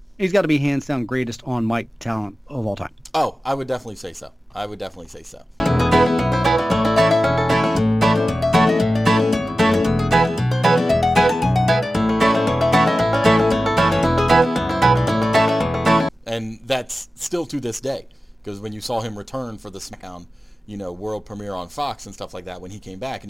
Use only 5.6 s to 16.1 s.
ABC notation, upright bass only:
X:1
M:4/4
L:1/8
Q:"Swing" 1/4=229
K:A
V:1 name="Upright bass" clef=bass
E,,,4 B,,,4 | A,,,4 E,,,4 | A,,,4 E,,,4 | A,,,4 G,,,2 F,,,2 |
E,,,4 B,,,4 | E,,,4 B,,,4 | A,,,4 E,,,4 | A,,,2 A,,,2 G,,,2 F,,,2 |
E,,,4 C,,2 B,,,2 | A,,,4 E,,,4 |]